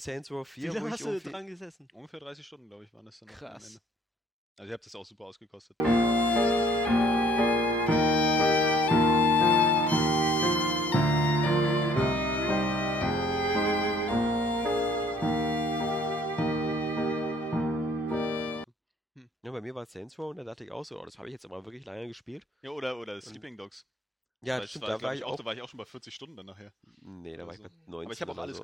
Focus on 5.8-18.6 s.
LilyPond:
<<
  \new Staff \with { instrumentName = "Violin" } { \time 3/4 \key ees \major \tempo 4 = 58 f''4 aes''4 g''4 | a''4 c'''4 bes''8 d''8 | ees''4 g''4 f''4 | f''4 ees''4 r8 d''8 | }
  \new Staff \with { instrumentName = "Cello" } { \time 3/4 \key ees \major f'8 aes'8 g'8 f'8 ees'8 g'8 | f'8 ees'8 g'8 f'8 f'4 | ees'8 g'8 aes'4 bes'8 aes'8 | g'2~ g'8 r8 | }
  \new Staff \with { instrumentName = "Grand piano" } { \time 3/4 \key ees \major <bes,, bes,>8 <bes aes' d''>8 <bes,, bes,>8 <bes aes' d''>8 <ees, ees>8 <bes g' ees''>8 | <ees, ees>8 <f f' c''>8 <ees, ees>8 <f f' c''>8 <d, d>8 <f f' bes'>8 | <c, c>8 <g ees' c''>8 <f,, f,>8 <aes ees' c''>8 <bes,, bes,>8 <bes d' aes'>8 | <ees, ees>8 <bes ees' g'>8 <ees, ees>8 <bes ees' g'>8 <ees, ees>8 <bes ees' g'>8 | }
>>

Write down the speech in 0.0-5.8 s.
Saints Row 4, Wie lange ich hast du dran gesessen? Ungefähr 30 Stunden, glaube ich, waren das dann Krass. Ende. Also ich habe das auch super ausgekostet.